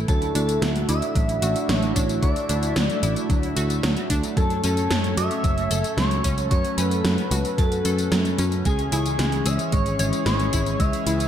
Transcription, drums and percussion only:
0.08 kick, closed hi-hat, tambourine
0.22 closed hi-hat, tambourine
0.35 closed hi-hat, tambourine
0.49 closed hi-hat, tambourine
0.62 snare, closed hi-hat, tambourine
0.76 closed hi-hat, tambourine
0.89 closed hi-hat, tambourine
1.02 closed hi-hat, tambourine
1.15 kick, closed hi-hat, tambourine
1.29 closed hi-hat, tambourine
1.42 closed hi-hat, tambourine
1.56 closed hi-hat, tambourine
1.69 snare, closed hi-hat, tambourine
1.83 closed hi-hat, tambourine
1.96 kick, closed hi-hat, tambourine
2.09 closed hi-hat, tambourine
2.23 kick, closed hi-hat, tambourine
2.36 closed hi-hat, tambourine
2.49 closed hi-hat, tambourine
2.63 closed hi-hat, tambourine
2.76 snare, closed hi-hat, tambourine
2.90 closed hi-hat, tambourine
3.03 closed hi-hat, tambourine
3.16 closed hi-hat, tambourine
3.30 kick, closed hi-hat, tambourine
3.43 closed hi-hat, tambourine
3.57 closed hi-hat, tambourine
3.70 closed hi-hat, tambourine
3.83 snare, closed hi-hat, tambourine
3.97 closed hi-hat, tambourine
4.10 kick, closed hi-hat, tambourine
4.23 closed hi-hat, tambourine
4.37 kick, closed hi-hat, tambourine
4.50 closed hi-hat, tambourine
4.64 closed hi-hat, tambourine
4.77 closed hi-hat, tambourine
4.91 snare, closed hi-hat, tambourine
5.04 closed hi-hat, tambourine
5.17 closed hi-hat, tambourine
5.31 closed hi-hat, tambourine
5.44 kick, closed hi-hat, tambourine
5.58 closed hi-hat, tambourine
5.71 closed hi-hat, tambourine
5.84 closed hi-hat, tambourine
5.98 snare, closed hi-hat, tambourine
6.11 closed hi-hat, tambourine
6.24 kick, closed hi-hat, tambourine
6.38 closed hi-hat, tambourine
6.51 kick, closed hi-hat, tambourine
6.65 closed hi-hat, tambourine
6.78 closed hi-hat, tambourine
6.91 closed hi-hat, tambourine
7.05 snare, closed hi-hat, tambourine
7.18 closed hi-hat, tambourine
7.31 closed hi-hat, tambourine
7.45 closed hi-hat, tambourine
7.58 kick, closed hi-hat, tambourine
7.72 closed hi-hat, tambourine
7.85 closed hi-hat, tambourine
7.98 closed hi-hat, tambourine
8.12 snare, closed hi-hat, tambourine
8.25 closed hi-hat, tambourine
8.38 closed hi-hat, tambourine
8.52 closed hi-hat, tambourine
8.65 kick, closed hi-hat, tambourine
8.79 closed hi-hat, tambourine
8.92 closed hi-hat, tambourine
9.06 closed hi-hat, tambourine
9.19 snare, closed hi-hat, tambourine
9.32 closed hi-hat, tambourine
9.46 closed hi-hat, tambourine
9.59 closed hi-hat, tambourine
9.72 kick, closed hi-hat, tambourine
9.86 closed hi-hat, tambourine
9.99 closed hi-hat, tambourine
10.13 closed hi-hat, tambourine
10.26 snare, closed hi-hat, tambourine
10.39 closed hi-hat, tambourine
10.53 kick, closed hi-hat, tambourine
10.66 closed hi-hat, tambourine
10.80 kick, closed hi-hat, tambourine
10.93 closed hi-hat, tambourine
11.07 closed hi-hat, tambourine
11.20 closed hi-hat, tambourine

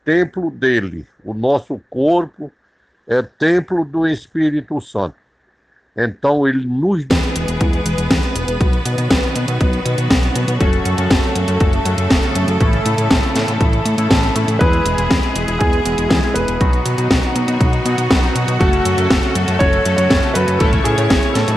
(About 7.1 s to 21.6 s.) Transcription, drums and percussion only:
7.11 kick, snare, closed hi-hat
7.23 closed hi-hat
7.36 closed hi-hat
7.48 closed hi-hat
7.61 kick, closed hi-hat
7.73 closed hi-hat
7.86 closed hi-hat
7.98 closed hi-hat
8.11 kick, snare, closed hi-hat
8.23 closed hi-hat
8.36 closed hi-hat
8.48 closed hi-hat
8.61 kick, closed hi-hat
8.73 closed hi-hat
8.86 closed hi-hat
8.98 closed hi-hat
9.11 kick, snare, closed hi-hat
9.23 closed hi-hat
9.35 closed hi-hat
9.48 closed hi-hat
9.61 kick, closed hi-hat
9.73 closed hi-hat
9.86 closed hi-hat
9.98 closed hi-hat
10.11 kick, snare, closed hi-hat
10.23 closed hi-hat
10.36 closed hi-hat
10.48 closed hi-hat
10.61 kick, closed hi-hat
10.73 closed hi-hat
10.85 closed hi-hat
10.98 closed hi-hat
11.10 kick, snare, closed hi-hat
11.23 closed hi-hat
11.35 closed hi-hat
11.48 closed hi-hat
11.60 kick, closed hi-hat
11.73 closed hi-hat
11.85 closed hi-hat
11.98 closed hi-hat
12.11 kick, snare, closed hi-hat
12.23 closed hi-hat
12.35 closed hi-hat
12.48 closed hi-hat
12.60 kick, closed hi-hat
12.73 closed hi-hat
12.86 closed hi-hat
12.98 closed hi-hat
13.11 kick, snare, closed hi-hat
13.23 closed hi-hat
13.36 snare, closed hi-hat
13.48 closed hi-hat
13.61 kick, closed hi-hat
13.73 closed hi-hat
13.86 closed hi-hat
13.98 closed hi-hat
14.11 kick, snare, closed hi-hat
14.23 closed hi-hat
14.36 closed hi-hat
14.48 closed hi-hat
14.61 kick, closed hi-hat
14.73 closed hi-hat
14.86 closed hi-hat
14.98 closed hi-hat
15.11 kick, snare, closed hi-hat
15.23 closed hi-hat
15.36 closed hi-hat
15.48 closed hi-hat
15.61 kick, closed hi-hat
15.73 closed hi-hat
15.86 closed hi-hat
15.98 closed hi-hat
16.11 kick, snare, closed hi-hat
16.23 closed hi-hat
16.36 closed hi-hat
16.48 closed hi-hat
16.61 kick, closed hi-hat
16.73 closed hi-hat
16.86 closed hi-hat
16.98 closed hi-hat
17.11 kick, snare, closed hi-hat
17.23 closed hi-hat
17.36 closed hi-hat
17.48 closed hi-hat
17.61 kick, closed hi-hat
17.73 closed hi-hat
17.86 closed hi-hat
17.98 closed hi-hat
18.11 kick, snare, closed hi-hat
18.23 closed hi-hat
18.36 closed hi-hat
18.48 closed hi-hat
18.61 kick, closed hi-hat
18.73 closed hi-hat
18.85 closed hi-hat
18.98 closed hi-hat
19.11 kick, snare, closed hi-hat
19.23 closed hi-hat
19.35 closed hi-hat
19.48 closed hi-hat
19.60 kick, closed hi-hat
19.73 closed hi-hat
19.85 closed hi-hat
19.98 closed hi-hat
20.10 kick, snare, closed hi-hat
20.23 closed hi-hat
20.35 closed hi-hat
20.48 closed hi-hat
20.60 kick, closed hi-hat
20.73 kick, closed hi-hat
20.85 closed hi-hat
20.98 closed hi-hat
21.10 kick, snare, closed hi-hat
21.23 closed hi-hat
21.35 snare, closed hi-hat
21.48 closed hi-hat

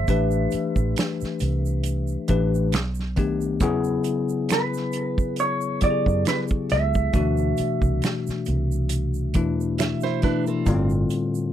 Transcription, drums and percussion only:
0.08 kick, closed hi-hat, shaker
0.31 shaker
0.51 closed hi-hat, shaker
0.76 kick, shaker
0.96 finger snap, snare, closed hi-hat, shaker
1.21 snare, shaker
1.39 closed hi-hat, shaker
1.66 shaker
1.83 closed hi-hat, shaker
2.07 shaker
2.28 kick, closed hi-hat, shaker
2.55 shaker
2.72 finger snap, snare, closed hi-hat, shaker
2.95 shaker
2.99 snare
3.16 kick, closed hi-hat
3.41 shaker
3.60 kick, closed hi-hat, shaker
3.84 shaker
4.04 closed hi-hat, shaker
4.29 shaker
4.49 finger snap, snare, closed hi-hat, shaker
4.74 snare, shaker
4.92 closed hi-hat, shaker
5.18 kick, shaker
5.36 closed hi-hat, shaker
5.61 shaker
5.81 kick, closed hi-hat, shaker
6.06 kick, shaker
6.25 finger snap, snare, closed hi-hat, shaker
6.48 kick, shaker
6.70 snare, closed hi-hat
6.94 kick, shaker
7.13 kick, closed hi-hat, shaker
7.37 shaker
7.57 closed hi-hat, shaker
7.82 kick, shaker
8.02 finger snap, snare, closed hi-hat, shaker
8.27 snare, shaker
8.45 closed hi-hat, shaker
8.72 shaker
8.89 closed hi-hat, shaker
9.14 shaker
9.34 kick, closed hi-hat, shaker
9.61 shaker
9.78 finger snap, snare, closed hi-hat, shaker
10.01 shaker
10.05 snare
10.22 kick, snare, closed hi-hat
10.47 shaker
10.66 kick, closed hi-hat, shaker
10.90 shaker
11.10 closed hi-hat, shaker
11.35 shaker

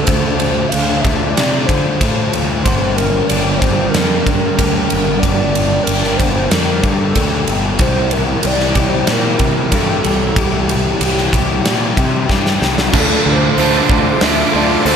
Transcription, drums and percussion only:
0.07 kick, ride
0.40 ride
0.72 ride
1.05 kick, ride
1.37 snare, ride
1.69 kick, ride
2.01 kick, ride
2.33 ride
2.66 kick, ride
2.98 ride
3.30 ride
3.62 kick, ride
3.94 snare, ride
4.26 kick, ride
4.59 kick, ride
4.90 ride
5.23 kick, ride
5.55 ride
5.87 ride
6.04 snare
6.20 kick, ride
6.51 snare, ride
6.83 kick, ride
7.15 kick, ride
7.48 ride
7.79 kick, ride
8.11 ride
8.43 ride
8.60 snare
8.75 kick, ride
9.07 snare, ride
9.39 kick, ride
9.72 kick, ride
10.04 ride
10.36 kick, ride
10.69 ride
11.01 ride
11.18 snare
11.33 kick, ride
11.65 snare, ride
11.97 kick, ride
12.29 kick, snare
12.46 snare
12.62 snare
12.78 snare
12.93 kick, crash
13.58 open hi-hat
13.89 kick
14.21 snare, open hi-hat
14.86 open hi-hat

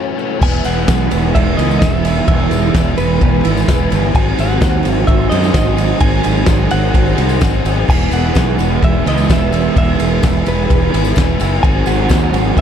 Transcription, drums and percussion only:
0.42 kick, crash
0.64 ride, tambourine
0.88 kick, snare, ride, tambourine
1.11 ride, tambourine
1.35 kick, ride
1.59 ride, tambourine
1.71 tambourine
1.82 kick, snare, ride, tambourine
1.95 tambourine
2.05 ride, tambourine
2.28 kick, ride
2.51 ride, tambourine
2.74 kick, snare, ride, tambourine
2.98 ride, tambourine
3.21 kick, ride
3.45 ride, tambourine
3.57 tambourine
3.68 kick, snare, ride, tambourine
3.81 tambourine
3.92 ride, tambourine
4.15 kick, ride
4.39 ride, tambourine
4.61 kick, snare, ride, tambourine
4.85 ride, tambourine
5.08 kick, ride
5.32 ride, tambourine
5.44 tambourine
5.54 kick, snare, ride, tambourine
5.67 tambourine
5.78 ride, tambourine
6.00 kick, ride, tambourine
6.13 tambourine
6.24 ride, tambourine
6.36 tambourine
6.46 kick, snare, ride, tambourine
6.71 ride, tambourine
6.94 kick, ride
7.07 tambourine
7.18 ride, tambourine
7.29 tambourine
7.41 kick, snare, ride, tambourine
7.55 tambourine
7.65 ride, tambourine
7.89 kick, crash
8.12 ride, tambourine
8.35 kick, snare, ride, tambourine
8.59 ride, tambourine
8.83 kick, ride
9.06 ride, tambourine
9.18 tambourine
9.30 kick, snare, ride, tambourine
9.41 tambourine
9.52 ride, tambourine
9.76 kick, ride
9.99 ride, tambourine
10.23 kick, snare, ride, tambourine
10.46 ride, tambourine
10.70 kick, ride
10.94 ride, tambourine
11.05 tambourine
11.16 kick, snare, ride, tambourine
11.40 ride, tambourine
11.64 kick, ride
11.86 ride, tambourine
12.09 kick, snare, ride, tambourine
12.34 ride, tambourine
12.57 kick, ride

